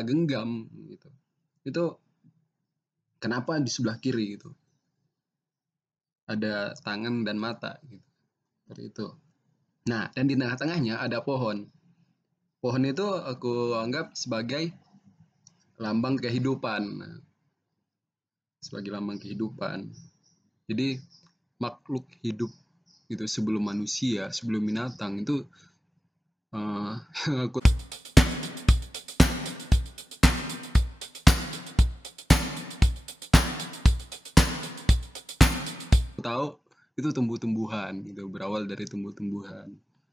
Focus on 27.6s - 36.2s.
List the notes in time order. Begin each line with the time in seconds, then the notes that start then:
27.65 kick, closed hi-hat
27.79 closed hi-hat
27.92 closed hi-hat
28.05 closed hi-hat
28.17 kick, snare, clap, tambourine
28.31 closed hi-hat
28.43 closed hi-hat
28.57 closed hi-hat
28.68 kick, closed hi-hat
28.82 closed hi-hat
28.94 closed hi-hat
29.08 closed hi-hat
29.20 kick, snare, clap, tambourine
29.46 closed hi-hat
29.60 closed hi-hat
29.72 kick, closed hi-hat
29.86 closed hi-hat
29.98 closed hi-hat
30.11 closed hi-hat
30.23 kick, snare, clap, tambourine
30.37 closed hi-hat
30.49 closed hi-hat
30.63 closed hi-hat
30.75 kick, closed hi-hat
31.01 closed hi-hat
31.15 closed hi-hat
31.27 kick, snare, clap, tambourine
31.40 closed hi-hat
31.53 closed hi-hat
31.66 closed hi-hat
31.79 kick, closed hi-hat
32.05 closed hi-hat
32.18 closed hi-hat
32.30 kick, snare, clap, tambourine
32.56 closed hi-hat
32.70 closed hi-hat
32.82 kick, closed hi-hat
32.96 closed hi-hat
33.08 closed hi-hat
33.22 closed hi-hat
33.34 kick, snare, clap, tambourine
33.47 closed hi-hat
33.60 closed hi-hat
33.73 closed hi-hat
33.86 kick, closed hi-hat
33.99 closed hi-hat
34.12 closed hi-hat
34.25 closed hi-hat
34.37 kick, snare, clap, tambourine
34.63 closed hi-hat
34.77 closed hi-hat
34.89 kick, closed hi-hat
35.03 closed hi-hat
35.15 closed hi-hat
35.29 closed hi-hat
35.41 kick, snare, clap, tambourine
35.66 closed hi-hat
35.80 closed hi-hat
35.92 kick, closed hi-hat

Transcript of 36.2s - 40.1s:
tahu itu tumbuh-tumbuhan gitu berawal dari tumbuh-tumbuhan.